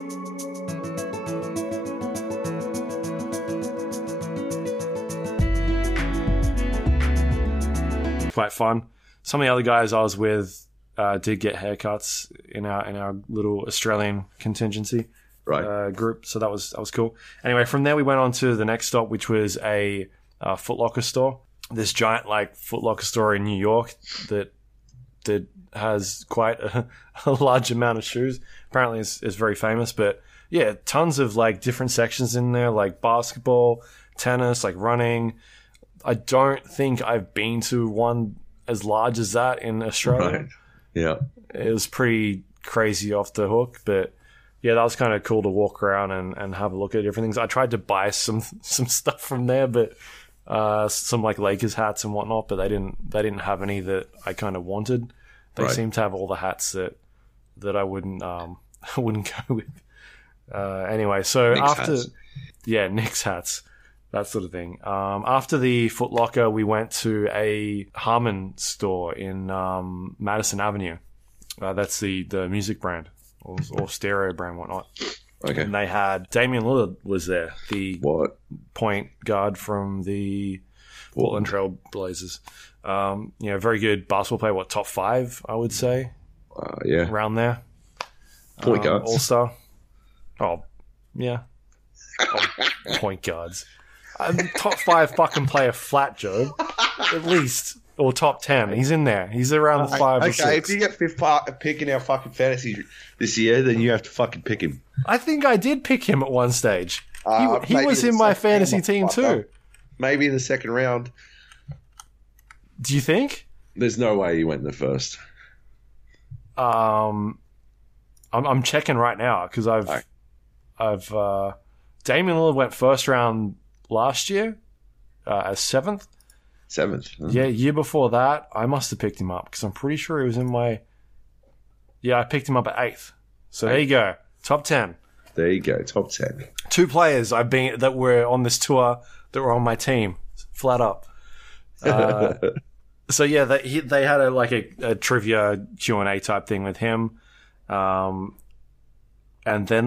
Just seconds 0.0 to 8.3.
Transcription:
Already playing: F#3 B3 C#4 G#4 A4 C#5
0.10 shaker
0.26 shaker
0.39 shaker
0.55 shaker
0.68 E3 A3 E4 B4 C#5, shaker
0.83 E3, shaker
0.97 E4, shaker
1.13 A4, shaker
1.26 E3, shaker
1.42 E3, shaker
1.56 E4, shaker
1.71 E4, shaker
1.85 C#4, shaker
2.01 B3, shaker
2.15 E4, shaker
2.30 A4, shaker
2.44 E3, shaker
2.60 B3, shaker
2.74 B3, shaker
2.89 E4, shaker
3.03 E3, shaker
3.19 B3, shaker
3.32 E4, shaker
3.48 E3, shaker
3.61 B3, shaker
3.77 C#4, shaker
3.91 B3, shaker
4.07 E3, shaker
4.21 E3, shaker
4.36 C#4, shaker
4.50 E3, shaker
4.65 B4, shaker
4.79 E3, shaker
4.95 A4, shaker
5.09 E3, shaker
5.24 A3, shaker
5.39 F#1 E3 A3 C#4 E4 F#4 E5, kick, shaker
5.54 E3, shaker
5.68 E4
5.84 F#4, shaker
5.97 E3 C#4, clap, shaker
6.13 E3, shaker
6.27 F#1 E4
6.43 E4, kick, shaker
6.57 B3 C#4, shaker
6.73 A3, shaker
6.86 C#2 B3 E4, kick
7.02 F#4, clap, shaker
7.16 E3, shaker
7.31 A3, kick, shaker
7.45 A3
7.60 E4, shaker
7.74 E3 B3, shaker
7.90 A3, shaker
8.04 E4
8.19 E3, shaker

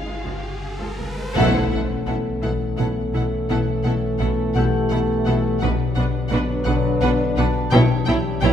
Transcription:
Already playing: G1 C#4 G4 G#4 F5 G5, riser
0.06 C#2 G#3
0.25 C#2 C#3 F3
0.62 C#4
0.80 C#2 F3
0.98 C#2 C#3 B3
1.17 C#2 G#3
1.34 B1 B2 E3 A3 C#4 E4 A4 F#5, impact
1.70 B1 B2 E4 A4 F#5
2.06 B1 B2 B3 E4 A4 F#5
2.42 B1 B2 E4 A4 F#5
2.77 B1 B2 B3 E4 A4 F#5
3.13 B1 B2 E4 A4 F#5
3.49 B1 B2 E4 A4 F#5
3.84 B1 B2 E4 A4 F#5
4.18 B1 B2 B3 E4 A4 F#5
4.54 B1 B2 E4 G4 A4 F#5
4.90 B1 B2 B3 E4 A4 F#5
5.25 B1 B2 E4 A4 F#5
5.60 B1 B2 D3 F#3 D4 B4 F#5
5.95 B1 B2 D4 B4 F#5
6.29 B1 B2 B3 D4 B4 F#5
6.65 B1 B2 D4 B4 F#5
7.01 B1 B2 B3 D4 B4 F#5
7.36 B1 B2 D4 B4 F#5 A5
7.70 B1 B2 E3 G3 C#4 E4 G4 C#5 G5
8.05 B1 B2 E4 C#5 G5
8.41 B1 B2 B3 E4 C#5 G5

